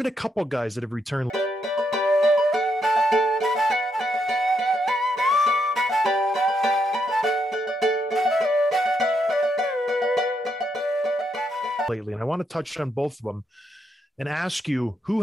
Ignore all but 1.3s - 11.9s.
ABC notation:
X:1
M:2/4
L:1/16
Q:1/4=102
K:Bm
V:1 name="Quena"
d2 d6 | f2 a4 b a | f3/2 a/2 f6 | b2 d'4 b a |
g2 g4 b a | f2 z4 f e | d2 f3/2 f/2 e2 d2 | B6 z2 |
d3 f a b2 a |]
V:2 name="Charango"
[GBdgb]2 [Bdgb] [Bdb] [GBdgb]2 [Bdgb] [Bdb] | [Adf]2 [Adf] [df] [Adf]2 [Adf] [df] | [Bdf]2 [Bdf] [df] [Bdf]2 [Bdf] [df] | [Bdf]2 [Bdf] [df] [Bdf]2 [Bdf] [df] |
[GBdgb]2 [Bdgb] [Bdb] [GBdgb]2 [Bdgb] [Bdb] | [Adf]2 [Adf] [df] [Adf]2 [Adf] [df] | [Bdf]2 [Bdf] [df] [Bdf]2 [Bdf] [df] | [Bdf]2 [Bdf] [df] [Bdf]2 [Bdf] [df] |
[Bdf]2 [Bdf] [df] [Bdf]2 [Bdf] [df] |]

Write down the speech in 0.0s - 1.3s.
been a couple guys that have returned